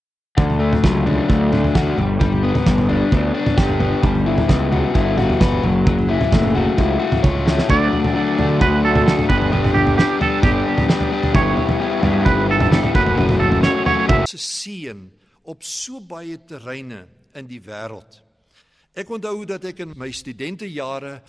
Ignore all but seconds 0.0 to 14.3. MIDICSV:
0, 0, Header, 1, 5, 480
1, 0, Start_track
1, 0, Key_signature, 2, "major"
1, 0, Tempo, 457317
1, 394, Time_signature, 4, 2, 24, 8
1, 14964, End_track
2, 0, Start_track
2, 0, Title_t, "Clean electric guitar"
2, 0, Program_c, 0, 27
2, 8085, Note_on_c, 0, 74, 95
2, 8995, Note_off_c, 0, 74, 0
2, 9043, Note_on_c, 0, 71, 83
2, 9283, Note_off_c, 0, 71, 0
2, 9287, Note_on_c, 0, 69, 88
2, 9744, Note_off_c, 0, 69, 0
2, 9748, Note_on_c, 0, 71, 71
2, 10220, Note_off_c, 0, 71, 0
2, 10225, Note_on_c, 0, 67, 78
2, 10450, Note_off_c, 0, 67, 0
2, 10472, Note_on_c, 0, 67, 76
2, 10694, Note_off_c, 0, 67, 0
2, 10725, Note_on_c, 0, 69, 74
2, 10940, Note_off_c, 0, 69, 0
2, 10949, Note_on_c, 0, 67, 65
2, 11626, Note_off_c, 0, 67, 0
2, 11918, Note_on_c, 0, 73, 70
2, 12858, Note_off_c, 0, 73, 0
2, 12862, Note_on_c, 0, 71, 80
2, 13089, Note_off_c, 0, 71, 0
2, 13128, Note_on_c, 0, 69, 80
2, 13592, Note_off_c, 0, 69, 0
2, 13597, Note_on_c, 0, 71, 77
2, 14058, Note_off_c, 0, 71, 0
2, 14062, Note_on_c, 0, 69, 76
2, 14290, Note_off_c, 0, 69, 0
2, 14308, Note_on_c, 0, 73, 80
2, 14537, Note_off_c, 0, 73, 0
2, 14549, Note_on_c, 0, 73, 87
2, 14782, Note_off_c, 0, 73, 0
2, 14786, Note_on_c, 0, 76, 90
2, 14964, Note_off_c, 0, 76, 0
2, 14964, End_track
3, 0, Start_track
3, 0, Title_t, "Overdriven electric guitar"
3, 0, Program_c, 1, 29
3, 387, Note_on_c, 1, 50, 53
3, 624, Note_on_c, 1, 57, 53
3, 873, Note_on_c, 1, 54, 65
3, 1113, Note_on_c, 1, 62, 56
3, 1337, Note_off_c, 1, 57, 0
3, 1349, Note_on_c, 1, 57, 57
3, 1583, Note_off_c, 1, 62, 0
3, 1591, Note_off_c, 1, 50, 0
3, 1596, Note_on_c, 1, 62, 61
3, 1838, Note_on_c, 1, 66, 76
3, 2070, Note_off_c, 1, 54, 0
3, 2072, Note_off_c, 1, 57, 0
3, 2074, Note_on_c, 1, 55, 54
3, 2075, Note_off_c, 1, 62, 0
3, 2076, Note_off_c, 1, 66, 0
3, 2297, Note_off_c, 1, 55, 0
3, 2310, Note_on_c, 1, 55, 58
3, 2552, Note_on_c, 1, 59, 63
3, 2781, Note_off_c, 1, 55, 0
3, 2794, Note_on_c, 1, 55, 62
3, 3031, Note_on_c, 1, 62, 62
3, 3255, Note_off_c, 1, 59, 0
3, 3268, Note_on_c, 1, 59, 62
3, 3494, Note_off_c, 1, 62, 0
3, 3507, Note_on_c, 1, 62, 63
3, 3749, Note_on_c, 1, 67, 79
3, 3975, Note_off_c, 1, 59, 0
3, 3987, Note_on_c, 1, 59, 62
3, 3995, Note_off_c, 1, 55, 0
3, 4225, Note_on_c, 1, 55, 65
3, 4231, Note_off_c, 1, 59, 0
3, 4231, Note_off_c, 1, 62, 0
3, 4233, Note_off_c, 1, 67, 0
3, 4472, Note_on_c, 1, 64, 57
3, 4706, Note_on_c, 1, 59, 64
3, 4951, Note_on_c, 1, 66, 58
3, 5173, Note_off_c, 1, 64, 0
3, 5186, Note_on_c, 1, 64, 58
3, 5429, Note_off_c, 1, 66, 0
3, 5430, Note_off_c, 1, 55, 0
3, 5433, Note_on_c, 1, 66, 67
3, 5671, Note_on_c, 1, 71, 74
3, 5909, Note_on_c, 1, 54, 64
3, 5910, Note_off_c, 1, 59, 0
3, 5910, Note_off_c, 1, 64, 0
3, 5913, Note_off_c, 1, 71, 0
3, 6148, Note_off_c, 1, 54, 0
3, 6160, Note_on_c, 1, 54, 66
3, 6389, Note_on_c, 1, 64, 60
3, 6421, Note_off_c, 1, 66, 0
3, 6633, Note_on_c, 1, 57, 64
3, 6877, Note_on_c, 1, 66, 62
3, 7098, Note_off_c, 1, 64, 0
3, 7111, Note_on_c, 1, 64, 63
3, 7329, Note_off_c, 1, 66, 0
3, 7342, Note_on_c, 1, 66, 64
3, 7356, Note_off_c, 1, 54, 0
3, 7587, Note_on_c, 1, 73, 75
3, 7811, Note_off_c, 1, 64, 0
3, 7824, Note_on_c, 1, 64, 61
3, 7832, Note_off_c, 1, 57, 0
3, 8061, Note_on_c, 1, 50, 73
3, 8066, Note_off_c, 1, 66, 0
3, 8068, Note_off_c, 1, 64, 0
3, 8068, Note_on_c, 1, 54, 68
3, 8069, Note_off_c, 1, 73, 0
3, 8075, Note_on_c, 1, 57, 84
3, 8080, Note_on_c, 1, 62, 93
3, 8081, Note_on_c, 1, 66, 84
3, 8530, Note_off_c, 1, 50, 0
3, 8538, Note_off_c, 1, 54, 0
3, 8543, Note_on_c, 1, 50, 68
3, 8544, Note_off_c, 1, 57, 0
3, 8550, Note_on_c, 1, 54, 70
3, 8556, Note_off_c, 1, 66, 0
3, 8557, Note_off_c, 1, 62, 0
3, 8557, Note_on_c, 1, 57, 71
3, 8561, Note_on_c, 1, 62, 75
3, 8569, Note_on_c, 1, 66, 73
3, 8777, Note_off_c, 1, 50, 0
3, 8782, Note_off_c, 1, 54, 0
3, 8788, Note_off_c, 1, 57, 0
3, 8789, Note_on_c, 1, 50, 71
3, 8794, Note_on_c, 1, 54, 77
3, 8795, Note_off_c, 1, 66, 0
3, 8800, Note_off_c, 1, 62, 0
3, 8800, Note_on_c, 1, 57, 80
3, 8805, Note_on_c, 1, 62, 73
3, 8808, Note_on_c, 1, 66, 79
3, 9014, Note_off_c, 1, 50, 0
3, 9022, Note_off_c, 1, 54, 0
3, 9026, Note_off_c, 1, 57, 0
3, 9027, Note_on_c, 1, 50, 74
3, 9031, Note_off_c, 1, 62, 0
3, 9035, Note_on_c, 1, 54, 68
3, 9037, Note_off_c, 1, 66, 0
3, 9038, Note_on_c, 1, 57, 85
3, 9043, Note_on_c, 1, 62, 89
3, 9049, Note_on_c, 1, 66, 92
3, 9495, Note_off_c, 1, 50, 0
3, 9497, Note_off_c, 1, 54, 0
3, 9504, Note_off_c, 1, 57, 0
3, 9507, Note_on_c, 1, 50, 71
3, 9509, Note_on_c, 1, 54, 78
3, 9511, Note_off_c, 1, 62, 0
3, 9517, Note_off_c, 1, 66, 0
3, 9517, Note_on_c, 1, 57, 88
3, 9523, Note_on_c, 1, 62, 88
3, 9529, Note_on_c, 1, 66, 95
3, 9734, Note_off_c, 1, 50, 0
3, 9735, Note_off_c, 1, 54, 0
3, 9739, Note_off_c, 1, 57, 0
3, 9742, Note_off_c, 1, 62, 0
3, 9745, Note_off_c, 1, 66, 0
3, 9747, Note_on_c, 1, 55, 69
3, 9753, Note_on_c, 1, 59, 87
3, 9755, Note_on_c, 1, 62, 90
3, 9763, Note_on_c, 1, 67, 82
3, 9977, Note_off_c, 1, 55, 0
3, 9981, Note_off_c, 1, 62, 0
3, 9981, Note_on_c, 1, 55, 69
3, 9986, Note_off_c, 1, 59, 0
3, 9990, Note_on_c, 1, 59, 73
3, 9993, Note_off_c, 1, 67, 0
3, 9993, Note_on_c, 1, 62, 74
3, 9997, Note_on_c, 1, 67, 94
3, 10465, Note_off_c, 1, 55, 0
3, 10467, Note_off_c, 1, 62, 0
3, 10469, Note_on_c, 1, 55, 82
3, 10474, Note_off_c, 1, 59, 0
3, 10478, Note_on_c, 1, 59, 74
3, 10480, Note_on_c, 1, 62, 83
3, 10484, Note_off_c, 1, 67, 0
3, 10488, Note_on_c, 1, 67, 87
3, 10689, Note_off_c, 1, 55, 0
3, 10697, Note_off_c, 1, 59, 0
3, 10701, Note_off_c, 1, 62, 0
3, 10702, Note_on_c, 1, 55, 69
3, 10708, Note_off_c, 1, 67, 0
3, 10710, Note_on_c, 1, 59, 72
3, 10713, Note_on_c, 1, 62, 82
3, 10720, Note_on_c, 1, 67, 87
3, 10935, Note_off_c, 1, 55, 0
3, 10941, Note_off_c, 1, 59, 0
3, 10947, Note_on_c, 1, 55, 82
3, 10949, Note_off_c, 1, 62, 0
3, 10953, Note_on_c, 1, 59, 76
3, 10957, Note_off_c, 1, 67, 0
3, 10961, Note_on_c, 1, 62, 88
3, 10970, Note_on_c, 1, 67, 90
3, 11410, Note_off_c, 1, 55, 0
3, 11415, Note_off_c, 1, 59, 0
3, 11423, Note_off_c, 1, 62, 0
3, 11423, Note_on_c, 1, 55, 84
3, 11426, Note_off_c, 1, 67, 0
3, 11428, Note_on_c, 1, 59, 88
3, 11436, Note_on_c, 1, 62, 91
3, 11438, Note_on_c, 1, 67, 101
3, 11648, Note_off_c, 1, 55, 0
3, 11659, Note_off_c, 1, 59, 0
3, 11660, Note_on_c, 1, 55, 80
3, 11661, Note_off_c, 1, 62, 0
3, 11669, Note_off_c, 1, 67, 0
3, 11672, Note_on_c, 1, 59, 73
3, 11674, Note_on_c, 1, 62, 80
3, 11682, Note_on_c, 1, 67, 92
3, 11884, Note_off_c, 1, 55, 0
3, 11891, Note_off_c, 1, 59, 0
3, 11897, Note_off_c, 1, 62, 0
3, 11897, Note_on_c, 1, 55, 73
3, 11901, Note_off_c, 1, 67, 0
3, 11903, Note_on_c, 1, 59, 74
3, 11908, Note_on_c, 1, 64, 93
3, 11916, Note_on_c, 1, 67, 85
3, 12367, Note_off_c, 1, 55, 0
3, 12374, Note_off_c, 1, 59, 0
3, 12380, Note_on_c, 1, 55, 85
3, 12386, Note_off_c, 1, 67, 0
3, 12386, Note_on_c, 1, 59, 73
3, 12392, Note_off_c, 1, 64, 0
3, 12396, Note_on_c, 1, 64, 82
3, 12399, Note_on_c, 1, 67, 75
3, 12607, Note_off_c, 1, 55, 0
3, 12613, Note_off_c, 1, 59, 0
3, 12619, Note_on_c, 1, 55, 68
3, 12624, Note_off_c, 1, 67, 0
3, 12625, Note_on_c, 1, 59, 72
3, 12627, Note_off_c, 1, 64, 0
3, 12631, Note_on_c, 1, 64, 82
3, 12636, Note_on_c, 1, 67, 79
3, 12842, Note_off_c, 1, 55, 0
3, 12847, Note_off_c, 1, 59, 0
3, 12854, Note_off_c, 1, 64, 0
3, 12854, Note_on_c, 1, 55, 88
3, 12858, Note_off_c, 1, 67, 0
3, 12860, Note_on_c, 1, 59, 91
3, 12867, Note_on_c, 1, 64, 82
3, 12870, Note_on_c, 1, 67, 87
3, 13333, Note_off_c, 1, 55, 0
3, 13339, Note_off_c, 1, 59, 0
3, 13342, Note_off_c, 1, 64, 0
3, 13345, Note_on_c, 1, 55, 79
3, 13348, Note_off_c, 1, 67, 0
3, 13352, Note_on_c, 1, 59, 80
3, 13354, Note_on_c, 1, 64, 78
3, 13360, Note_on_c, 1, 67, 83
3, 13574, Note_off_c, 1, 55, 0
3, 13577, Note_off_c, 1, 59, 0
3, 13578, Note_off_c, 1, 64, 0
3, 13581, Note_off_c, 1, 67, 0
3, 13584, Note_on_c, 1, 54, 83
3, 13591, Note_on_c, 1, 57, 85
3, 13595, Note_on_c, 1, 61, 94
3, 13601, Note_on_c, 1, 66, 89
3, 13814, Note_off_c, 1, 54, 0
3, 13818, Note_on_c, 1, 54, 80
3, 13820, Note_off_c, 1, 57, 0
3, 13820, Note_off_c, 1, 61, 0
3, 13824, Note_on_c, 1, 57, 81
3, 13831, Note_off_c, 1, 66, 0
3, 13832, Note_on_c, 1, 61, 92
3, 13835, Note_on_c, 1, 66, 89
3, 14300, Note_off_c, 1, 54, 0
3, 14304, Note_off_c, 1, 57, 0
3, 14304, Note_on_c, 1, 54, 65
3, 14305, Note_off_c, 1, 61, 0
3, 14308, Note_on_c, 1, 57, 77
3, 14318, Note_on_c, 1, 61, 87
3, 14320, Note_off_c, 1, 66, 0
3, 14324, Note_on_c, 1, 66, 82
3, 14531, Note_off_c, 1, 54, 0
3, 14538, Note_off_c, 1, 57, 0
3, 14541, Note_off_c, 1, 61, 0
3, 14543, Note_on_c, 1, 54, 72
3, 14546, Note_off_c, 1, 66, 0
3, 14551, Note_on_c, 1, 57, 77
3, 14554, Note_on_c, 1, 61, 79
3, 14559, Note_on_c, 1, 66, 83
3, 14770, Note_off_c, 1, 54, 0
3, 14776, Note_off_c, 1, 57, 0
3, 14780, Note_off_c, 1, 61, 0
3, 14782, Note_on_c, 1, 54, 81
3, 14787, Note_off_c, 1, 66, 0
3, 14788, Note_on_c, 1, 57, 73
3, 14793, Note_on_c, 1, 61, 90
3, 14800, Note_on_c, 1, 66, 94
3, 14964, Note_off_c, 1, 54, 0
3, 14964, Note_off_c, 1, 57, 0
3, 14964, Note_off_c, 1, 61, 0
3, 14964, Note_off_c, 1, 66, 0
3, 14964, End_track
4, 0, Start_track
4, 0, Title_t, "Picked electric bass"
4, 0, Program_c, 2, 34
4, 396, Note_on_c, 2, 38, 74
4, 765, Note_off_c, 2, 38, 0
4, 878, Note_on_c, 2, 37, 84
4, 1246, Note_off_c, 2, 37, 0
4, 1359, Note_on_c, 2, 38, 75
4, 1726, Note_off_c, 2, 38, 0
4, 1840, Note_on_c, 2, 38, 69
4, 2023, Note_off_c, 2, 38, 0
4, 2076, Note_on_c, 2, 31, 81
4, 2629, Note_off_c, 2, 31, 0
4, 2796, Note_on_c, 2, 31, 76
4, 3165, Note_off_c, 2, 31, 0
4, 3276, Note_on_c, 2, 38, 78
4, 3460, Note_off_c, 2, 38, 0
4, 3753, Note_on_c, 2, 31, 79
4, 4123, Note_off_c, 2, 31, 0
4, 4236, Note_on_c, 2, 31, 94
4, 4605, Note_off_c, 2, 31, 0
4, 4716, Note_on_c, 2, 37, 88
4, 5085, Note_off_c, 2, 37, 0
4, 5197, Note_on_c, 2, 31, 84
4, 5565, Note_off_c, 2, 31, 0
4, 5679, Note_on_c, 2, 31, 86
4, 5862, Note_off_c, 2, 31, 0
4, 5921, Note_on_c, 2, 30, 84
4, 6472, Note_off_c, 2, 30, 0
4, 6637, Note_on_c, 2, 30, 92
4, 7005, Note_off_c, 2, 30, 0
4, 7121, Note_on_c, 2, 37, 90
4, 7302, Note_off_c, 2, 37, 0
4, 7597, Note_on_c, 2, 37, 84
4, 7964, Note_off_c, 2, 37, 0
4, 8080, Note_on_c, 2, 38, 85
4, 8262, Note_off_c, 2, 38, 0
4, 8804, Note_on_c, 2, 50, 78
4, 9041, Note_on_c, 2, 38, 82
4, 9057, Note_off_c, 2, 50, 0
4, 9590, Note_off_c, 2, 38, 0
4, 9759, Note_on_c, 2, 31, 72
4, 10493, Note_off_c, 2, 31, 0
4, 10947, Note_on_c, 2, 31, 84
4, 11132, Note_off_c, 2, 31, 0
4, 11911, Note_on_c, 2, 31, 81
4, 12095, Note_off_c, 2, 31, 0
4, 12626, Note_on_c, 2, 43, 82
4, 12868, Note_on_c, 2, 31, 85
4, 12884, Note_off_c, 2, 43, 0
4, 13423, Note_off_c, 2, 31, 0
4, 13592, Note_on_c, 2, 30, 78
4, 14331, Note_off_c, 2, 30, 0
4, 14792, Note_on_c, 2, 30, 92
4, 14964, Note_off_c, 2, 30, 0
4, 14964, End_track
5, 0, Start_track
5, 0, Title_t, "Drums"
5, 397, Note_on_c, 9, 36, 104
5, 398, Note_on_c, 9, 43, 84
5, 501, Note_off_c, 9, 36, 0
5, 503, Note_off_c, 9, 43, 0
5, 524, Note_on_c, 9, 43, 71
5, 629, Note_off_c, 9, 43, 0
5, 763, Note_on_c, 9, 43, 70
5, 763, Note_on_c, 9, 47, 64
5, 868, Note_off_c, 9, 43, 0
5, 868, Note_off_c, 9, 47, 0
5, 879, Note_on_c, 9, 36, 99
5, 886, Note_on_c, 9, 38, 67
5, 984, Note_off_c, 9, 36, 0
5, 991, Note_off_c, 9, 38, 0
5, 1125, Note_on_c, 9, 43, 69
5, 1230, Note_off_c, 9, 43, 0
5, 1361, Note_on_c, 9, 36, 80
5, 1466, Note_off_c, 9, 36, 0
5, 1603, Note_on_c, 9, 47, 71
5, 1708, Note_off_c, 9, 47, 0
5, 1725, Note_on_c, 9, 43, 66
5, 1830, Note_off_c, 9, 43, 0
5, 1840, Note_on_c, 9, 36, 102
5, 1842, Note_on_c, 9, 43, 70
5, 1846, Note_on_c, 9, 38, 81
5, 1945, Note_off_c, 9, 36, 0
5, 1947, Note_off_c, 9, 43, 0
5, 1951, Note_off_c, 9, 38, 0
5, 1959, Note_on_c, 9, 43, 64
5, 2064, Note_off_c, 9, 43, 0
5, 2083, Note_on_c, 9, 43, 78
5, 2188, Note_off_c, 9, 43, 0
5, 2320, Note_on_c, 9, 36, 101
5, 2321, Note_on_c, 9, 43, 75
5, 2425, Note_off_c, 9, 36, 0
5, 2426, Note_off_c, 9, 43, 0
5, 2440, Note_on_c, 9, 43, 61
5, 2545, Note_off_c, 9, 43, 0
5, 2678, Note_on_c, 9, 43, 75
5, 2678, Note_on_c, 9, 47, 73
5, 2783, Note_off_c, 9, 43, 0
5, 2783, Note_off_c, 9, 47, 0
5, 2793, Note_on_c, 9, 43, 66
5, 2797, Note_on_c, 9, 38, 68
5, 2798, Note_on_c, 9, 36, 88
5, 2898, Note_off_c, 9, 43, 0
5, 2902, Note_off_c, 9, 38, 0
5, 2903, Note_off_c, 9, 36, 0
5, 2920, Note_on_c, 9, 47, 78
5, 3025, Note_off_c, 9, 47, 0
5, 3039, Note_on_c, 9, 43, 70
5, 3144, Note_off_c, 9, 43, 0
5, 3277, Note_on_c, 9, 36, 85
5, 3381, Note_off_c, 9, 36, 0
5, 3636, Note_on_c, 9, 43, 72
5, 3636, Note_on_c, 9, 47, 66
5, 3741, Note_off_c, 9, 43, 0
5, 3741, Note_off_c, 9, 47, 0
5, 3754, Note_on_c, 9, 36, 102
5, 3757, Note_on_c, 9, 38, 75
5, 3859, Note_off_c, 9, 36, 0
5, 3862, Note_off_c, 9, 38, 0
5, 3870, Note_on_c, 9, 43, 63
5, 3975, Note_off_c, 9, 43, 0
5, 3992, Note_on_c, 9, 43, 78
5, 4097, Note_off_c, 9, 43, 0
5, 4234, Note_on_c, 9, 36, 96
5, 4234, Note_on_c, 9, 43, 79
5, 4339, Note_off_c, 9, 36, 0
5, 4339, Note_off_c, 9, 43, 0
5, 4359, Note_on_c, 9, 43, 67
5, 4464, Note_off_c, 9, 43, 0
5, 4596, Note_on_c, 9, 43, 78
5, 4596, Note_on_c, 9, 47, 67
5, 4701, Note_off_c, 9, 43, 0
5, 4701, Note_off_c, 9, 47, 0
5, 4716, Note_on_c, 9, 36, 96
5, 4718, Note_on_c, 9, 38, 67
5, 4821, Note_off_c, 9, 36, 0
5, 4823, Note_off_c, 9, 38, 0
5, 4959, Note_on_c, 9, 43, 74
5, 5064, Note_off_c, 9, 43, 0
5, 5197, Note_on_c, 9, 36, 95
5, 5302, Note_off_c, 9, 36, 0
5, 5434, Note_on_c, 9, 47, 73
5, 5539, Note_off_c, 9, 47, 0
5, 5558, Note_on_c, 9, 43, 68
5, 5663, Note_off_c, 9, 43, 0
5, 5676, Note_on_c, 9, 43, 81
5, 5677, Note_on_c, 9, 36, 103
5, 5681, Note_on_c, 9, 38, 74
5, 5781, Note_off_c, 9, 43, 0
5, 5782, Note_off_c, 9, 36, 0
5, 5786, Note_off_c, 9, 38, 0
5, 5796, Note_on_c, 9, 43, 68
5, 5901, Note_off_c, 9, 43, 0
5, 5915, Note_on_c, 9, 43, 72
5, 6020, Note_off_c, 9, 43, 0
5, 6159, Note_on_c, 9, 36, 106
5, 6159, Note_on_c, 9, 43, 78
5, 6264, Note_off_c, 9, 36, 0
5, 6264, Note_off_c, 9, 43, 0
5, 6283, Note_on_c, 9, 43, 77
5, 6388, Note_off_c, 9, 43, 0
5, 6516, Note_on_c, 9, 43, 74
5, 6516, Note_on_c, 9, 47, 70
5, 6621, Note_off_c, 9, 43, 0
5, 6621, Note_off_c, 9, 47, 0
5, 6637, Note_on_c, 9, 43, 73
5, 6638, Note_on_c, 9, 36, 94
5, 6641, Note_on_c, 9, 38, 75
5, 6742, Note_off_c, 9, 43, 0
5, 6743, Note_off_c, 9, 36, 0
5, 6746, Note_off_c, 9, 38, 0
5, 6753, Note_on_c, 9, 47, 77
5, 6858, Note_off_c, 9, 47, 0
5, 6874, Note_on_c, 9, 43, 73
5, 6979, Note_off_c, 9, 43, 0
5, 7119, Note_on_c, 9, 36, 90
5, 7224, Note_off_c, 9, 36, 0
5, 7473, Note_on_c, 9, 43, 80
5, 7473, Note_on_c, 9, 47, 68
5, 7578, Note_off_c, 9, 43, 0
5, 7578, Note_off_c, 9, 47, 0
5, 7599, Note_on_c, 9, 36, 103
5, 7599, Note_on_c, 9, 48, 60
5, 7704, Note_off_c, 9, 36, 0
5, 7704, Note_off_c, 9, 48, 0
5, 7719, Note_on_c, 9, 47, 49
5, 7824, Note_off_c, 9, 47, 0
5, 7845, Note_on_c, 9, 38, 75
5, 7950, Note_off_c, 9, 38, 0
5, 7961, Note_on_c, 9, 38, 68
5, 8066, Note_off_c, 9, 38, 0
5, 8072, Note_on_c, 9, 43, 84
5, 8079, Note_on_c, 9, 36, 105
5, 8177, Note_off_c, 9, 43, 0
5, 8184, Note_off_c, 9, 36, 0
5, 8321, Note_on_c, 9, 43, 70
5, 8426, Note_off_c, 9, 43, 0
5, 8444, Note_on_c, 9, 43, 74
5, 8549, Note_off_c, 9, 43, 0
5, 8801, Note_on_c, 9, 43, 74
5, 8906, Note_off_c, 9, 43, 0
5, 9039, Note_on_c, 9, 36, 103
5, 9044, Note_on_c, 9, 43, 77
5, 9144, Note_off_c, 9, 36, 0
5, 9149, Note_off_c, 9, 43, 0
5, 9399, Note_on_c, 9, 43, 76
5, 9399, Note_on_c, 9, 47, 69
5, 9503, Note_off_c, 9, 43, 0
5, 9503, Note_off_c, 9, 47, 0
5, 9527, Note_on_c, 9, 38, 78
5, 9632, Note_off_c, 9, 38, 0
5, 9643, Note_on_c, 9, 43, 68
5, 9643, Note_on_c, 9, 47, 62
5, 9748, Note_off_c, 9, 43, 0
5, 9748, Note_off_c, 9, 47, 0
5, 9758, Note_on_c, 9, 36, 92
5, 9863, Note_off_c, 9, 36, 0
5, 9883, Note_on_c, 9, 43, 71
5, 9988, Note_off_c, 9, 43, 0
5, 10004, Note_on_c, 9, 43, 78
5, 10109, Note_off_c, 9, 43, 0
5, 10122, Note_on_c, 9, 43, 66
5, 10122, Note_on_c, 9, 47, 70
5, 10227, Note_off_c, 9, 43, 0
5, 10227, Note_off_c, 9, 47, 0
5, 10238, Note_on_c, 9, 43, 64
5, 10343, Note_off_c, 9, 43, 0
5, 10356, Note_on_c, 9, 43, 79
5, 10461, Note_off_c, 9, 43, 0
5, 10485, Note_on_c, 9, 38, 72
5, 10590, Note_off_c, 9, 38, 0
5, 10717, Note_on_c, 9, 43, 78
5, 10822, Note_off_c, 9, 43, 0
5, 10950, Note_on_c, 9, 36, 93
5, 10953, Note_on_c, 9, 43, 68
5, 10953, Note_on_c, 9, 47, 63
5, 11055, Note_off_c, 9, 36, 0
5, 11058, Note_off_c, 9, 43, 0
5, 11058, Note_off_c, 9, 47, 0
5, 11312, Note_on_c, 9, 43, 81
5, 11312, Note_on_c, 9, 47, 64
5, 11417, Note_off_c, 9, 43, 0
5, 11417, Note_off_c, 9, 47, 0
5, 11436, Note_on_c, 9, 38, 73
5, 11541, Note_off_c, 9, 38, 0
5, 11549, Note_on_c, 9, 43, 73
5, 11654, Note_off_c, 9, 43, 0
5, 11790, Note_on_c, 9, 43, 72
5, 11895, Note_off_c, 9, 43, 0
5, 11908, Note_on_c, 9, 43, 81
5, 11909, Note_on_c, 9, 36, 100
5, 12013, Note_off_c, 9, 43, 0
5, 12014, Note_off_c, 9, 36, 0
5, 12146, Note_on_c, 9, 43, 65
5, 12251, Note_off_c, 9, 43, 0
5, 12266, Note_on_c, 9, 43, 77
5, 12371, Note_off_c, 9, 43, 0
5, 12626, Note_on_c, 9, 43, 82
5, 12731, Note_off_c, 9, 43, 0
5, 12868, Note_on_c, 9, 43, 68
5, 12869, Note_on_c, 9, 36, 91
5, 12973, Note_off_c, 9, 43, 0
5, 12974, Note_off_c, 9, 36, 0
5, 13228, Note_on_c, 9, 43, 85
5, 13228, Note_on_c, 9, 47, 68
5, 13333, Note_off_c, 9, 43, 0
5, 13333, Note_off_c, 9, 47, 0
5, 13354, Note_on_c, 9, 38, 79
5, 13459, Note_off_c, 9, 38, 0
5, 13472, Note_on_c, 9, 43, 63
5, 13472, Note_on_c, 9, 47, 72
5, 13577, Note_off_c, 9, 43, 0
5, 13577, Note_off_c, 9, 47, 0
5, 13591, Note_on_c, 9, 36, 99
5, 13696, Note_off_c, 9, 36, 0
5, 13713, Note_on_c, 9, 43, 78
5, 13817, Note_off_c, 9, 43, 0
5, 13830, Note_on_c, 9, 43, 80
5, 13935, Note_off_c, 9, 43, 0
5, 13948, Note_on_c, 9, 43, 72
5, 13948, Note_on_c, 9, 47, 76
5, 14053, Note_off_c, 9, 43, 0
5, 14053, Note_off_c, 9, 47, 0
5, 14067, Note_on_c, 9, 43, 61
5, 14172, Note_off_c, 9, 43, 0
5, 14188, Note_on_c, 9, 43, 74
5, 14293, Note_off_c, 9, 43, 0
5, 14306, Note_on_c, 9, 38, 63
5, 14411, Note_off_c, 9, 38, 0
5, 14548, Note_on_c, 9, 43, 72
5, 14653, Note_off_c, 9, 43, 0
5, 14790, Note_on_c, 9, 43, 75
5, 14790, Note_on_c, 9, 47, 64
5, 14793, Note_on_c, 9, 36, 102
5, 14895, Note_off_c, 9, 43, 0
5, 14895, Note_off_c, 9, 47, 0
5, 14898, Note_off_c, 9, 36, 0
5, 14964, End_track
0, 0, End_of_file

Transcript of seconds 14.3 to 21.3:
se seën op so baie terreine in die wêreld. Ek onthou dat ek in my studentejare